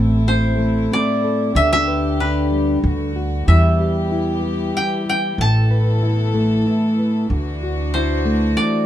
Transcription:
Already playing: A1 A2 C3 A3 C4 E4 A4 B4
0.27 C4 C5
0.58 A3
0.92 C4 D5
1.24 A4
1.53 D2 D3 B3 G4 E5
1.73 E5
1.88 B4
2.20 D4 B4
2.52 G3
2.83 D2 D3 A3 F#4
3.16 F#4
3.45 E2 E3 G3 B3 G4 E5
3.50 E4 G4
3.80 G4
4.12 E4
4.43 G3
4.74 E4 G5
5.06 G4 G5
5.35 A1 A2 B3 A4
5.41 A5
5.71 B4
6.03 E4
6.34 A3
6.67 E4
6.99 B4
7.29 D2 D3 D4 F#4
7.63 F#4
7.94 E4 C5
8.25 A3
8.56 E3 D5

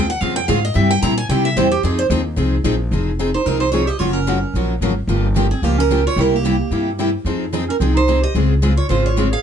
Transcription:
Already playing: D#2
0.10 F#5
0.21 F2 C#3 G#3 C4 F4 G#4 F5
0.36 G5
0.48 G#2 C#3 G#3 C4 F4 G#4 F5
0.65 D#5
0.74 G2 C3 G3 C4 E4 G4 E5
0.91 G5
1.02 A#2 C3 G3 C4 E4 G4 A#5
1.18 G#5
1.29 C3 G3 C4 E4 G4 G5
1.45 E5
1.57 E2 C3 G3 C4 E4 G4 C5
1.71 G4
1.83 F2 F3 C4 D#4 G#4
1.99 C5
2.10 D#2 F3 C4 D#4 G#4
2.36 C2 F3 C4 D#4 G#4
2.64 A#1 F3 C4 D#4 G#4
2.91 F1 F3 C4 D#4 G#4
3.19 F3 C4 D#4 G#4
3.34 D#4 C5
3.44 C2 F3 C4 D#4 A#4
3.48 G#4
3.58 D#4 C5
3.72 F3 C4 D#4 F4 G#4 C#5
3.85 G4 D#5
3.99 F#1 C#3 F3 F#3 A#3 C#4 F4 F#4 A#4 C#5
4.13 C#4 A#4
4.27 C#3 F3 F#3 A#3 C#4 F4 F#4 A#4
4.54 A#1 C#3 F3 F#3 A#3 C#4 F4 F#4 A#4
4.81 G#1 C#3 F3 F#3 A#3 C#4 F4 F#4 A#4
5.07 G1 C#3 F3 A#3 F4 G4
5.36 C#3 F3 A#3 F4 G4
5.51 C4 G#4
5.62 C#2 C#3 F3 A#3 F4 G4
5.78 C#4 A#4
5.91 C#3 F3 A#3 F4 G4
6.06 F4 C#5
6.16 C2 C3 G3 A#3 E4 G4
6.21 A#4
6.34 A#3 G4
6.45 C3 G3 A#3 E4 G4
6.71 G2 C3 G3 A#3 E4 G4
6.99 C3 G3 A#3 E4 G4
7.25 F2 F3 C4 D#4 G#4
7.53 F3 C4 D#4 G#4
7.68 C#4 A#4
7.79 C2 F3 C4 D#4 G#4
7.94 D#4 C5
8.08 F3 C4 D#4 G#4
8.21 G4 D#5
8.35 C#2 C#3 G#3 C4 F4 G#4
8.62 C#3 G#3 C4 F4 G#4
8.76 F4 C#5
8.88 G#1 C#3 G#3 C4 F4 G#4 C5
9.02 F4 C#5
9.17 C#3 G#3 C4 F4 G#4
9.31 G#4 F5

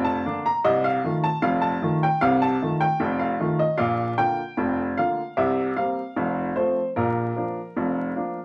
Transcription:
Already playing: F1 F2
0.04 A5
0.26 D3 A#3 D4
0.46 A#5
0.64 C2 C3 D#5
0.84 F5
1.04 D#3 A3 F4
1.24 A5
1.42 F1 F2 F5
1.62 A5
1.82 D#3 A3 F4
2.03 G5
2.21 C2 C3 F5
2.42 A5
2.62 D#3 A3 F4
2.80 G5
3.00 F1 F2
3.19 F5
3.40 D#3 A3 F4
3.59 D#5
3.78 A#1 A#2 F5
4.18 D3 A#3 F4 G5
4.57 F1 F2
4.97 D3 A#3 F4 F5
5.37 C2 C3 E5
5.77 G3 A#3 C4 F5
6.16 F1 F2
6.56 F3 A3 C4 C5
6.96 A#1 A#2 A#4
7.36 F3 A#3 D4
7.76 F1 F2
8.16 F3 A#3 D4

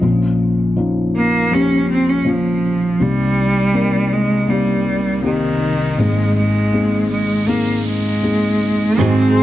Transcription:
0.01 A#1 A#2 F3 A#3 C4 F4
0.09 C#4
0.76 F3 A#3 C#4 D#4
1.16 A#3
1.51 F3 A#3 C#4 G4
1.91 C4
2.09 C#4
2.25 F3 A#3 C#4 F4
2.99 C2 C3 G3 A#3 C4 D#4 G4, riser
3.73 A#3 C4 D#4 A#4
4.13 G#3
4.47 G3 A#3 C4 D#4 G4
5.22 D#3 A#3 C4 D#4 G4
5.97 G#1 G#2 G#3 A#3 C4 D#4 G#4
6.36 G#3
6.72 A#3 C4 D#4 G#4
7.11 G#3
7.47 A#3 C4 D#4 G#4
7.87 G#3
8.22 A#3 C4 D#4 G#4
8.97 G#2 D#3 F#3 G#3 C4 D#4 F#4 G#4 G#5 C6

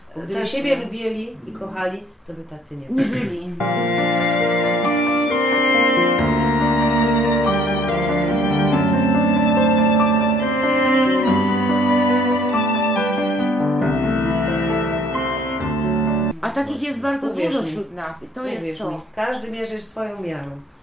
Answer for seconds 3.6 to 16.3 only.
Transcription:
Already playing: A#2 F3 F5
3.76 A#3
3.98 D4
4.20 D5
4.41 A#4
4.64 D5
4.83 D4 D6
5.07 D5
5.30 C4 A#4 C6
5.52 D4
5.74 A#3
5.97 F3
6.18 D2 A#3 A#5
6.39 A#3
6.60 D4
6.82 D5
7.03 A#4
7.25 D5
7.46 G3 G5 D6
7.67 D5
7.88 F3 A#4 F5
8.09 D4
8.30 G3 A#3 G5
8.50 D3
8.72 F#2 A3 A5
8.93 C4
9.14 D4
9.36 D5
9.57 C5
9.78 D5
10.00 D6
10.21 D5
10.40 C4 C5 C6
10.63 D4
10.85 C4
11.05 F#3
11.24 G2 B3 B5
11.48 B3
11.69 D4
11.89 D5
12.10 B4
12.31 D5
12.52 A3 A5 D6
12.75 D5
12.94 G3 B4 G5
13.18 D4
13.39 B3
13.60 D3
13.82 C2 E3 E5
14.03 A3
14.25 E4
14.48 C5
14.70 A4
14.92 E5
15.13 C4 C6
15.37 E5
15.59 D2 A3 A5
15.84 F#3
16.07 D4

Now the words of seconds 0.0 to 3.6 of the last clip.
Bo gdyby Też siebie nie. lubieli i kochali, to by tacy nie Nie byli. byli.